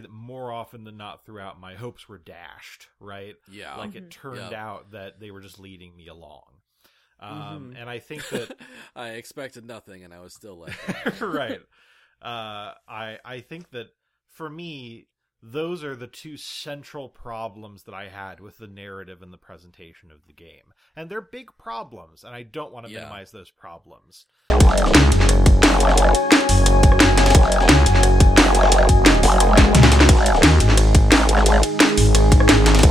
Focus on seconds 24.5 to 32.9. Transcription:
24.60 wobble bass F#1, ambient pad F#4 C#5 G#5, kick, closed hi-hat, ride
24.69 snare
24.78 closed hi-hat, ride
24.86 snare
24.95 fm bass C#2, snare, closed hi-hat, ride
25.03 snare
25.12 fm bass F#1, snare, closed hi-hat, ride
25.20 snare
25.29 cross-stick, closed hi-hat, ride
25.46 kick, closed hi-hat, ride
25.63 wobble bass F#1, snare, closed hi-hat, open hi-hat
25.72 cross-stick, snare
25.80 closed hi-hat, ride
25.89 cross-stick, snare
25.97 closed hi-hat, ride
26.15 closed hi-hat, ride
26.32 snare, closed hi-hat, ride
26.40 ride
26.49 fm bass F#1, open hi-hat, ride
26.58 ride
26.66 cross-stick, closed hi-hat, ride
26.83 kick, closed hi-hat, ride
26.92 cross-stick
27.00 fm bass F#1, snare, closed hi-hat, ride
27.09 snare
27.18 snare, closed hi-hat, ride
27.26 snare, ride
27.30 snare, ride
27.35 wobble bass F#1, ambient pad D#5, kick, closed hi-hat, ride
27.43 snare
27.52 closed hi-hat, ride
27.60 snare
27.69 fm bass C#2, snare, closed hi-hat, ride
27.78 snare
27.86 fm bass F#1, snare, closed hi-hat, ride
27.95 snare
28.03 cross-stick, closed hi-hat, ride
28.20 kick, closed hi-hat, ride
28.37 wobble bass F#1, snare, closed hi-hat, open hi-hat
28.46 snare
28.55 closed hi-hat, ride
28.63 cross-stick, snare
28.72 closed hi-hat, ride
28.89 fm bass F#1, kick, closed hi-hat, ride
29.06 snare, closed hi-hat, ride
29.15 ride
29.23 wobble bass F#1, snare, open hi-hat, ride
29.32 ride
29.40 cross-stick, closed hi-hat, ride, swell
29.57 kick, snare, closed hi-hat, ride
29.75 fm bass C#2, snare, closed hi-hat, mid tom, ride
29.83 snare, ride
29.92 snare, closed hi-hat, ride
30.00 snare
30.09 wobble bass G#1, ambient pad G#3 D#4 G#4, kick, closed hi-hat, ride
30.17 snare
30.26 closed hi-hat, ride
30.35 snare
30.43 fm bass D#2, snare, closed hi-hat, ride
30.52 snare
30.60 fm bass G#1, snare, closed hi-hat, ride
30.69 snare
30.77 cross-stick, closed hi-hat, ride
30.95 kick, closed hi-hat, ride
31.12 wobble bass G#1, snare, closed hi-hat, open hi-hat, ride
31.20 cross-stick, snare
31.29 closed hi-hat, ride
31.37 cross-stick, snare
31.46 closed hi-hat, ride
31.63 closed hi-hat, ride
31.80 snare, closed hi-hat, ride
31.89 ride
31.97 fm bass G#1, open hi-hat, ride
32.06 ride
32.15 cross-stick, closed hi-hat, ride
32.32 kick, closed hi-hat, ride
32.40 cross-stick
32.49 fm bass G#1, snare, closed hi-hat, ride
32.58 snare
32.66 snare, closed hi-hat, ride
32.75 snare, ride
32.79 snare, ride
32.83 wobble bass G#1, ambient pad C#4, kick, closed hi-hat, ride

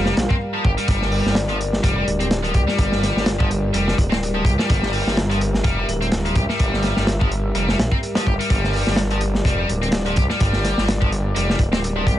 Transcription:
Already playing: detuned saw bass F1, analog synth pad G3 G4 A#4 F5
0.05 distorted electric guitar G3, snare
0.17 detuned saw bass A#1, snare, closed hi-hat
0.30 distorted electric guitar C4, kick
0.54 distorted electric guitar F3
0.65 detuned saw bass G1, distorted electric guitar G4, kick
0.78 distorted electric guitar G3, closed hi-hat
0.88 detuned saw bass G1, distorted electric guitar G3, analog synth pad D5, kick, closed hi-hat
1.02 snare
1.12 open hi-hat
1.26 detuned saw bass G1, snare
1.35 snare, closed hi-hat
1.49 distorted electric guitar F3, closed hi-hat
1.61 closed hi-hat
1.73 snare
1.83 detuned saw bass F1, distorted electric guitar G3, kick, closed hi-hat
1.96 distorted electric guitar G3
2.07 detuned saw bass D1, closed hi-hat
2.20 distorted electric guitar C4, closed hi-hat
2.31 snare, closed hi-hat
2.44 distorted electric guitar F3, closed hi-hat
2.54 detuned saw bass D2, distorted electric guitar G4, kick, closed hi-hat
2.68 distorted electric guitar G3, snare
2.78 detuned saw bass G1, distorted electric guitar G3, kick, closed hi-hat
2.92 snare
3.03 snare, closed hi-hat
3.16 detuned saw bass G1, snare
3.26 snare, closed hi-hat
3.39 distorted electric guitar F3, kick
3.51 closed hi-hat
3.74 detuned saw bass F1, distorted electric guitar G3, closed hi-hat
3.87 distorted electric guitar G3, snare
3.98 detuned saw bass D1, kick, closed hi-hat
4.11 distorted electric guitar C4, snare
4.23 closed hi-hat
4.35 distorted electric guitar F3
4.45 detuned saw bass D2, distorted electric guitar G4, kick, closed hi-hat
4.58 distorted electric guitar G3, snare
4.69 detuned saw bass G1, distorted electric guitar G3, analog synth pad E5, kick, closed hi-hat
4.83 snare
4.93 open hi-hat
5.06 detuned saw bass G1, snare
5.17 snare, closed hi-hat
5.30 distorted electric guitar F3, closed hi-hat
5.41 closed hi-hat
5.54 snare
5.64 detuned saw bass F1, distorted electric guitar G3, kick, closed hi-hat
5.78 distorted electric guitar G3
5.88 detuned saw bass D1, closed hi-hat
6.01 distorted electric guitar C4, closed hi-hat
6.12 snare, closed hi-hat
6.25 distorted electric guitar F3, closed hi-hat
6.35 detuned saw bass D2, distorted electric guitar G4, kick, closed hi-hat
6.49 distorted electric guitar G3, snare
6.59 detuned saw bass G1, distorted electric guitar G3, kick, closed hi-hat
6.74 snare
6.83 snare, closed hi-hat
6.97 detuned saw bass G1, snare
7.07 snare, closed hi-hat
7.20 distorted electric guitar F3, kick
7.32 closed hi-hat
7.55 detuned saw bass F1, distorted electric guitar G3, closed hi-hat
7.68 distorted electric guitar G3, snare
7.79 detuned saw bass A#1, snare, closed hi-hat
7.92 distorted electric guitar C4, kick
8.03 closed hi-hat
8.15 distorted electric guitar F3, snare, closed hi-hat
8.26 detuned saw bass G1, distorted electric guitar G4, kick
8.39 distorted electric guitar G3, closed hi-hat
8.50 detuned saw bass G1, distorted electric guitar G3, analog synth pad D5, kick, closed hi-hat
8.64 snare
8.73 open hi-hat
8.87 detuned saw bass G1, snare
8.96 snare, closed hi-hat
9.10 distorted electric guitar F3, closed hi-hat
9.21 closed hi-hat
9.35 snare
9.45 detuned saw bass F1, distorted electric guitar G3, kick, closed hi-hat
9.59 distorted electric guitar G3
9.69 detuned saw bass D1, closed hi-hat
9.82 distorted electric guitar C4, closed hi-hat
9.92 snare, closed hi-hat
10.06 distorted electric guitar F3, closed hi-hat
10.16 detuned saw bass D2, distorted electric guitar G4, kick, closed hi-hat
10.30 distorted electric guitar G3, snare
10.40 detuned saw bass G1, distorted electric guitar G3, kick, closed hi-hat
10.53 snare
10.64 snare, closed hi-hat
10.78 detuned saw bass G1, snare
10.88 snare, closed hi-hat
11.01 distorted electric guitar F3, kick
11.12 closed hi-hat
11.36 detuned saw bass F1, distorted electric guitar G3, closed hi-hat
11.49 distorted electric guitar G3, snare
11.59 detuned saw bass D1, kick, closed hi-hat
11.73 distorted electric guitar C4, snare
11.84 closed hi-hat
11.96 distorted electric guitar F3
12.07 detuned saw bass D2, distorted electric guitar G4, kick, closed hi-hat

